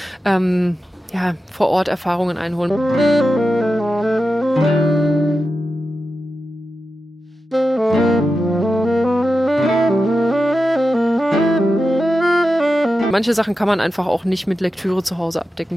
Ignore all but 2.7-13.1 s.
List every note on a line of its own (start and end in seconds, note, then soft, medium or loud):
2.70 2.91 F2 soft
2.70 2.92 D#3 soft
2.70 2.93 G#3 medium
2.70 2.94 C4 medium
2.76 2.99 C4 medium
2.90 4.55 A#2 soft
2.94 4.59 F3 soft
2.94 4.61 G#3 soft
2.94 3.22 D4 medium
3.01 4.62 D4 soft
3.20 3.39 C4 medium
3.37 3.63 A#3 medium
3.61 3.81 A3 medium
3.80 4.04 G#3 medium
4.02 4.20 A3 medium
4.19 4.44 A#3 medium
4.42 4.63 C4 medium
4.56 7.91 D#3 soft
4.61 7.92 G3 soft
4.61 5.43 D4 medium
4.61 7.94 D4 soft
4.67 7.95 F4 soft
7.53 7.79 C4 medium
7.78 7.99 A3 medium
7.90 9.60 G2 soft
7.90 9.61 F3 soft
7.94 9.61 A#3 soft
7.94 8.22 A#3 medium
7.94 9.62 D4 soft
8.20 8.38 D3 medium
8.37 8.64 F3 medium
8.62 8.86 A3 medium
8.85 9.06 A#3 medium
9.05 9.24 B3 medium
9.23 9.49 C4 medium
9.48 9.69 D4 medium
9.58 11.29 C3 soft
9.62 11.32 A#3 soft
9.62 11.31 E4 soft
9.67 9.91 E4 medium
9.67 11.33 A4 soft
9.89 10.08 G3 medium
10.06 10.33 A#3 medium
10.32 10.55 D4 medium
10.53 10.78 E4 medium
10.76 10.96 C4 medium
10.95 11.20 A#3 medium
11.19 11.41 D4 medium
11.32 13.11 F3 soft
11.32 12.98 A3 soft
11.32 13.00 E4 soft
11.32 13.01 G4 soft
11.39 11.61 E4 medium
11.59 11.79 G3 medium
11.78 12.02 C4 medium
12.00 12.22 E4 medium
12.21 12.46 F4 medium
12.44 12.62 E4 medium
12.60 12.87 D4 medium
12.85 13.08 A#3 medium
12.99 13.11 A3 soft
12.99 13.11 E4 soft
12.99 13.11 G4 soft
13.07 13.11 A3 medium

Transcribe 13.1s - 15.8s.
Manche Sachen kann man einfach auch nicht mit Lektüre zu Hause abdecken.